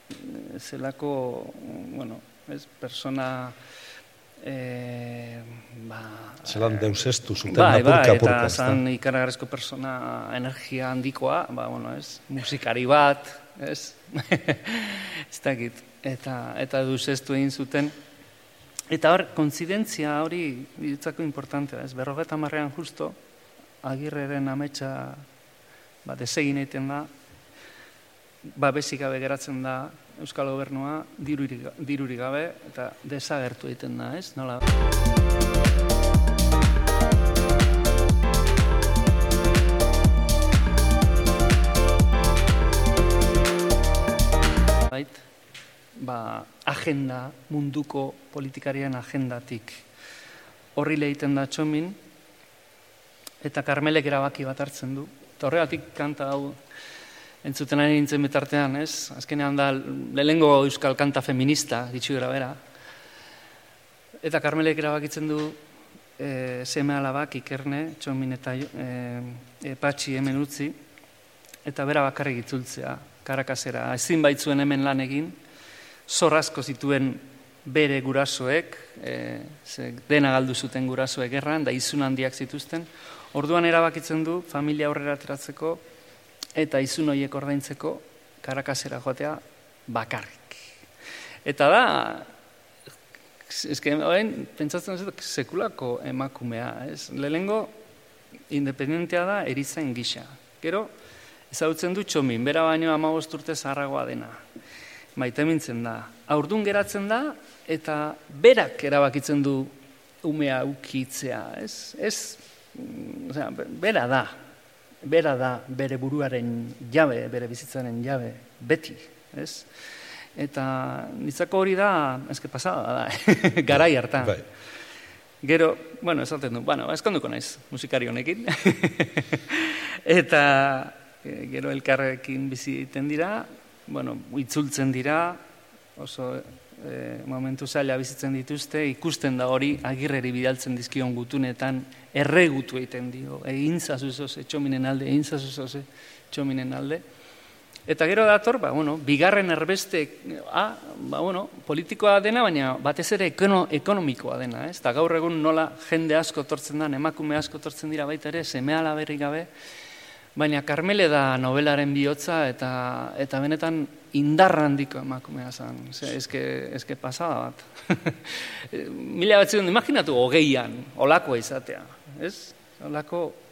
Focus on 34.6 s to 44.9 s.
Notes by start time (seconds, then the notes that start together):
Already playing: E1 G4 C5 D5 A5 D6
34.68 E4 G4 A4 C5, kick, clap, closed hi-hat, tambourine, high conga, cabasa
34.81 F1, cross-stick
34.92 F4, cross-stick, open hi-hat, tambourine, cabasa
35.06 closed hi-hat, tambourine, high conga, cabasa
35.17 F1 F3 D4 F4 A4 C5, kick, closed hi-hat, cabasa
35.30 D5, closed hi-hat, cabasa
35.41 F3 D4 F4 A4 C5, open hi-hat, tambourine, high conga, cabasa
35.54 F1 F3 D4 F4 A4 C5, closed hi-hat, tambourine, cabasa
35.65 kick, clap, closed hi-hat, tambourine, cabasa
35.79 closed hi-hat
35.89 D#1 D#3 D#4 G4 A#4 D5, open hi-hat, tambourine, high conga, cabasa
36.03 open hi-hat, tambourine, cabasa
36.14 D#4, kick, closed hi-hat, tambourine, cabasa
36.27 cross-stick, closed hi-hat, high conga
36.38 A#1, open hi-hat, tambourine, cabasa
36.47 G5
36.52 D#3 D#4 G4 A#4 D#5, closed hi-hat, tambourine, cabasa
36.63 kick, clap, closed hi-hat, tambourine, high conga, cabasa
36.76 D#1, cross-stick
36.87 D#4 G4 A#4 D#5, cross-stick, open hi-hat, tambourine, cabasa
37.01 D#4 G4 A#4 F5, closed hi-hat, tambourine, high conga, cabasa
37.12 F1 F3 D4 F4 A4 C5 D5 D6, kick, closed hi-hat, tambourine, cabasa
37.26 cabasa
37.35 F3 D4 F4 A4 C5, open hi-hat, tambourine, high conga, cabasa
37.48 F1 F3 D4 F4 A4 F5, closed hi-hat, tambourine, cabasa
37.56 A5
37.61 kick, clap, closed hi-hat, tambourine, cabasa
37.74 closed hi-hat
37.85 E1 D4 F4 A4 C5, open hi-hat, tambourine, high conga, cabasa
37.98 closed hi-hat, tambourine, cabasa
38.09 G4, kick, closed hi-hat, tambourine, cabasa
38.23 E3 E4 G4 A4 C5, high conga
38.34 E1, open hi-hat, tambourine, cabasa
38.43 C5, tambourine
38.47 clap, closed hi-hat, cabasa
38.57 E4 G4 A4 C5, kick, clap, closed hi-hat, tambourine, high conga, cabasa
38.71 F1, cross-stick
38.82 F4, cross-stick, open hi-hat, tambourine, cabasa
38.95 closed hi-hat, tambourine, high conga, cabasa
39.07 F1 F3 D4 F4 A4 C5, kick, closed hi-hat, tambourine, cabasa
39.14 D5
39.21 cabasa
39.31 F3 D4 F4 A4 C5, open hi-hat, tambourine, high conga, cabasa
39.45 F1 F3 D4 F4 A4 C5, closed hi-hat, tambourine, cabasa
39.56 kick, clap, closed hi-hat, tambourine, cabasa
39.69 closed hi-hat
39.80 D#1 D#3 D#4 G4 A#4 D5, open hi-hat, tambourine, high conga, cabasa
39.93 open hi-hat, tambourine, cabasa
40.04 D#4, kick, closed hi-hat, tambourine, cabasa
40.17 high conga
40.29 D#1, open hi-hat, tambourine, cabasa
40.42 closed hi-hat, tambourine, cabasa
40.49 G5
40.53 kick, clap, closed hi-hat, tambourine, high conga, cabasa
40.66 A#1, cross-stick
40.78 cross-stick, open hi-hat, tambourine, cabasa
40.91 closed hi-hat, tambourine, high conga, cabasa
41.01 F1 F3 D4 F4 A4 C5, kick, closed hi-hat, tambourine, cabasa
41.16 cabasa
41.25 F3 D4 F4 A4 C5, open hi-hat, tambourine, high conga, cabasa
41.40 F1 F3 D4 F4 A4 F5, closed hi-hat, tambourine, cabasa
41.46 A5
41.51 kick, clap, closed hi-hat, tambourine, cabasa
41.64 closed hi-hat
41.75 E1 D4 F4 A4 C5, open hi-hat, tambourine, high conga, cabasa
41.88 closed hi-hat, tambourine, cabasa
41.99 G4, kick, closed hi-hat, tambourine, cabasa
42.12 E3 E4 G4 A4 C5, high conga
42.24 E1, open hi-hat, tambourine, cabasa
42.33 C5, tambourine
42.37 clap, closed hi-hat, cabasa
42.48 E4 G4 A4 C5, kick, clap, closed hi-hat, tambourine, high conga, cabasa
42.62 F1, cross-stick
42.73 F4, cross-stick, open hi-hat, tambourine, cabasa
42.86 closed hi-hat, tambourine, high conga, cabasa
42.97 F1 F3 D4 F4 A4 C5, closed hi-hat, tambourine, cabasa
43.10 closed hi-hat, tambourine, cabasa
43.21 F3 D4 F4 A4 C5, open hi-hat, tambourine, high conga, cabasa
43.28 D5
43.35 F1 F3 D4 F4 A4 C5, closed hi-hat, tambourine, cabasa
43.46 clap, closed hi-hat, tambourine, cabasa
43.59 closed hi-hat, tambourine, cabasa
43.70 D#1 D#3 D#4 G4 A#4 D5, open hi-hat, tambourine, high conga, cabasa
43.83 open hi-hat, tambourine, cabasa
43.95 D#4, closed hi-hat, tambourine, cabasa
44.08 cross-stick, tambourine, high conga, cabasa
44.19 D#1, open hi-hat, tambourine, cabasa
44.32 D#3 D#4 G4 A#4 D#5, closed hi-hat, cabasa
44.39 G5
44.44 clap, closed hi-hat, tambourine, high conga, cabasa
44.57 A#1, cross-stick, closed hi-hat, tambourine, cabasa
44.68 D#4 G4 A#4 D#5, cross-stick, open hi-hat, tambourine, cabasa
44.81 D#4 G4 A#4 F5, closed hi-hat, tambourine, high conga, cabasa